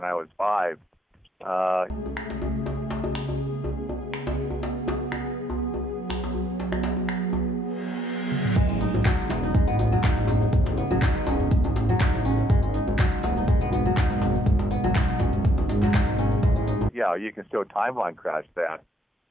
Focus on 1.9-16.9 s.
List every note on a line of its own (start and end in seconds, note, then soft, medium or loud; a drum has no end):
1.90 4.59 C#3 medium
1.90 2.64 A3 medium
1.90 8.52 G#4 medium
2.06 djembe tone medium
2.17 finger snap loud
2.30 djembe slap medium
2.42 djembe tone medium
2.66 8.52 B3 medium
2.66 djembe slap medium
2.66 djembe tone medium
2.90 djembe slap medium
3.04 djembe tone medium
3.15 finger snap loud
3.29 djembe tone medium
3.64 djembe tone medium
3.89 djembe tone medium
4.14 finger snap medium
4.27 djembe slap medium
4.27 djembe tone medium
4.50 djembe tone medium
4.63 8.52 F#3 medium
4.63 djembe slap medium
4.88 djembe slap medium
4.88 djembe tone medium
5.12 finger snap loud
5.12 djembe tone medium
5.50 djembe tone medium
5.74 djembe tone medium
6.10 finger snap medium
6.10 djembe tone medium
6.24 djembe slap medium
6.35 djembe tone medium
6.60 djembe slap medium
6.72 finger snap medium
6.72 djembe tone medium
6.83 djembe slap loud
6.97 djembe tone medium
7.09 finger snap loud
7.33 djembe tone medium
7.58 reverse cymbal medium
8.32 high tom medium
8.45 mid tom medium
8.56 8.86 A1 loud
8.56 12.46 C#3 medium
8.56 8.68 G#3 loud
8.56 12.46 G#4 loud
8.56 kick loud
8.56 closed hi-hat medium
8.56 crash loud
8.56 shaker soft
8.69 9.53 G#3 medium
8.69 closed hi-hat soft
8.81 9.43 D#4 medium
8.81 open hi-hat medium
8.81 shaker medium
8.94 9.01 A1 medium
8.94 djembe tone medium
8.94 shaker medium
9.05 9.91 F#3 medium
9.05 finger snap loud
9.05 kick loud
9.05 clap loud
9.05 closed hi-hat medium
9.05 shaker soft
9.18 closed hi-hat soft
9.30 9.69 E1 medium
9.30 9.67 B3 medium
9.30 open hi-hat medium
9.30 djembe slap medium
9.30 djembe tone medium
9.30 shaker loud
9.43 10.03 D#4 medium
9.43 shaker medium
9.54 11.88 G#3 medium
9.54 kick loud
9.54 closed hi-hat medium
9.54 shaker soft
9.67 9.97 A1 loud
9.67 9.79 B3 loud
9.67 closed hi-hat soft
9.79 10.77 B3 medium
9.79 open hi-hat medium
9.79 djembe tone medium
9.79 shaker medium
9.92 10.89 F#3 loud
9.92 mid tom medium
9.92 shaker medium
10.04 11.02 D#4 loud
10.04 finger snap loud
10.04 kick loud
10.04 clap loud
10.04 closed hi-hat medium
10.04 shaker soft
10.17 10.46 A1 loud
10.17 closed hi-hat soft
10.28 mid tom medium
10.28 open hi-hat medium
10.28 djembe slap medium
10.28 shaker loud
10.41 shaker medium
10.53 10.83 A1 loud
10.53 kick loud
10.53 closed hi-hat medium
10.53 mid tom medium
10.53 shaker soft
10.66 closed hi-hat soft
10.66 djembe slap medium
10.78 11.15 B3 medium
10.78 open hi-hat medium
10.78 shaker medium
10.91 10.98 A1 medium
10.91 11.88 F#3 loud
10.91 djembe tone medium
10.91 shaker medium
11.02 12.00 D#4 loud
11.02 finger snap loud
11.02 kick loud
11.02 clap loud
11.02 closed hi-hat medium
11.02 shaker soft
11.15 13.02 B3 medium
11.15 closed hi-hat soft
11.27 11.66 E1 medium
11.27 12.25 C#4 medium
11.27 open hi-hat medium
11.27 djembe slap medium
11.27 djembe tone medium
11.27 shaker loud
11.40 mid tom medium
11.40 shaker medium
11.51 kick loud
11.51 closed hi-hat medium
11.51 shaker soft
11.64 11.94 A1 loud
11.64 closed hi-hat soft
11.64 djembe tone loud
11.76 open hi-hat medium
11.76 djembe slap medium
11.76 shaker loud
11.89 12.55 F#3 loud
11.89 mid tom medium
11.89 shaker medium
12.00 12.74 D#4 loud
12.00 finger snap loud
12.00 kick loud
12.00 clap medium
12.00 closed hi-hat medium
12.00 shaker soft
12.14 12.43 A1 loud
12.14 closed hi-hat soft
12.25 13.99 C#4 medium
12.25 open hi-hat medium
12.25 shaker loud
12.38 shaker medium
12.50 12.80 G#1 loud
12.50 16.39 B2 medium
12.50 16.39 G#3 medium
12.50 12.62 G#3 loud
12.50 14.44 F#4 medium
12.50 kick loud
12.50 closed hi-hat medium
12.50 shaker soft
12.63 13.47 G#3 medium
12.63 closed hi-hat soft
12.74 13.36 D#4 medium
12.74 open hi-hat medium
12.74 shaker loud
12.87 12.95 G#1 medium
12.87 djembe tone medium
12.87 shaker medium
12.99 13.84 F#3 medium
12.99 finger snap loud
12.99 kick loud
12.99 clap loud
12.99 closed hi-hat medium
12.99 shaker soft
13.12 closed hi-hat soft
13.23 13.63 D#1 medium
13.23 13.61 B3 medium
13.23 open hi-hat medium
13.23 djembe slap medium
13.23 djembe tone medium
13.23 shaker loud
13.37 13.97 D#4 medium
13.37 shaker medium
13.48 15.82 G#3 medium
13.48 kick loud
13.48 closed hi-hat medium
13.48 shaker soft
13.61 13.90 G#1 loud
13.61 13.72 B3 loud
13.61 closed hi-hat soft
13.72 14.71 B3 medium
13.72 open hi-hat medium
13.72 djembe tone medium
13.72 shaker loud
13.86 14.83 F#3 loud
13.86 mid tom medium
13.86 shaker medium
13.97 14.95 D#4 loud
13.97 finger snap loud
13.97 kick loud
13.97 clap loud
13.97 closed hi-hat medium
13.97 shaker soft
14.10 14.39 G#1 loud
14.10 closed hi-hat soft
14.22 mid tom loud
14.22 open hi-hat medium
14.22 djembe slap medium
14.22 shaker loud
14.35 shaker medium
14.46 14.76 G#1 loud
14.46 16.41 G#4 medium
14.46 kick loud
14.46 closed hi-hat medium
14.46 mid tom medium
14.46 shaker soft
14.59 closed hi-hat soft
14.59 djembe slap medium
14.71 15.08 B3 medium
14.71 open hi-hat medium
14.71 shaker loud
14.84 14.91 G#1 medium
14.84 15.81 F#3 loud
14.84 closed hi-hat soft
14.84 djembe tone medium
14.84 shaker medium
14.95 15.94 D#4 loud
14.95 finger snap loud
14.95 kick loud
14.95 clap loud
14.95 closed hi-hat medium
14.95 shaker soft
15.09 16.89 B3 medium
15.09 closed hi-hat soft
15.20 15.59 D#1 medium
15.20 16.18 C#4 medium
15.20 kick medium
15.20 open hi-hat medium
15.20 djembe slap medium
15.20 djembe tone medium
15.20 shaker loud
15.33 closed hi-hat soft
15.33 mid tom loud
15.33 shaker medium
15.45 kick loud
15.45 closed hi-hat medium
15.45 shaker soft
15.58 15.87 G#1 loud
15.58 closed hi-hat soft
15.58 djembe tone loud
15.69 open hi-hat medium
15.69 djembe slap medium
15.69 shaker loud
15.82 16.48 F#3 loud
15.82 clap soft
15.82 mid tom medium
15.82 shaker medium
15.94 16.67 D#4 loud
15.94 finger snap loud
15.94 kick loud
15.94 clap loud
15.94 closed hi-hat medium
15.94 shaker soft
16.07 16.36 G#1 loud
16.07 closed hi-hat soft
16.19 16.89 C#4 medium
16.19 open hi-hat medium
16.19 shaker loud
16.32 shaker medium
16.43 16.73 A1 loud
16.43 16.89 C#3 medium
16.43 16.55 G#3 loud
16.43 16.89 G#4 loud
16.43 kick loud
16.43 closed hi-hat medium
16.43 shaker soft
16.56 16.89 G#3 medium
16.56 closed hi-hat soft
16.68 16.89 D#4 medium
16.68 open hi-hat medium
16.68 shaker medium
16.81 16.88 A1 medium
16.81 djembe tone medium
16.81 shaker medium